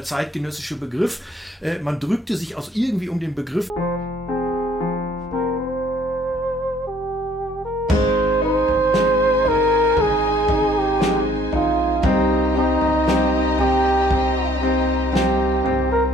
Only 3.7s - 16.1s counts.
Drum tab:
CC |----------------|x---------------|----------------|
SD |----------------|----o-------o---|----o-------o---|
FT |----------------|o--o--o-o-----o-|o--o--o-o-----o-|
BD |----------------|o-------o-o-----|o-------o-------|